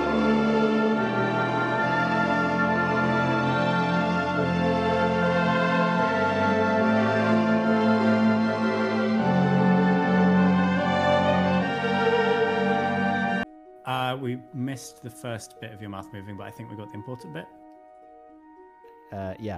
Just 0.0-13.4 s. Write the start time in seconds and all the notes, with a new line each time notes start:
Already playing: D2 A3 D4 C5 D5 F5 A5
0.14 A4 D5 F5
0.98 E1 E2 G4 D5 G5
1.41 F4
1.81 F1 F2 E4 F5 A5
2.24 D4
2.64 F4 D5 A5
3.05 E4
3.47 D4 G5
3.93 F5
4.39 F1 F2 A3 C4 A4 C5 F5 A5
5.21 A4 C5 A5
6.01 G1 G2 A#4 E5
6.42 A4
6.81 A1 A2 G4 D5 F5 A5
7.23 F4
7.61 A4 C5 F5 C6
8.01 G4
8.39 G4 C5 E5 C6
9.17 F#1 F#2 C4 D4 A4 D5 F#5 A5
9.38 C5 F#5 A5
9.57 A4 D5 F#5
9.77 C5 F#5 A5
9.98 F#1 F#2 A4 D5 F#5
10.17 C5 F#5 A5
10.37 A4 C5 D5 F#5
10.57 C5 F#5 A5
10.77 F#1 F#2 C4 A4 D5 F#5 A5
10.97 C5 F#5 A5
11.17 A4 D5 F#5
11.26 D#5
11.35 D5
11.40 C5 F#5 A5
11.45 C5
11.53 D5
11.60 G1 G2 A#3 A#4 D5 G5 A#5
11.82 D5 G5 A#5
12.02 A#4 G5 A#5
12.23 D5 G5 A#5
12.41 A#4 G5 A#5
12.45 G1 G2
12.64 D5 G5 A#5
12.84 A#4 G5 A#5
13.05 D5 G5 A#5
13.27 G1 G2 A#4 G5 A#5